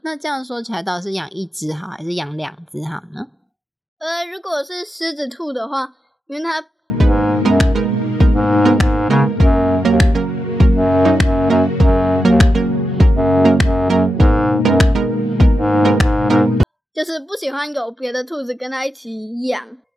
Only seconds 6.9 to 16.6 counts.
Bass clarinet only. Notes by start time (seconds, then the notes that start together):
7.00 G#2
7.45 F#2
8.35 G#2
8.80 G#2
9.10 C#3
9.40 F#2
9.85 D#2
10.75 F#2
11.20 F#2
11.50 F#2
11.80 F#2
12.25 D#2
13.15 F#2
13.60 F#2
13.90 F#2
14.20 G#2
14.65 F#2
15.55 G#2
16.00 G#2
16.30 G#2
16.60 G#2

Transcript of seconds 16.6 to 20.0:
就是不喜欢有别的兔子跟它一起养，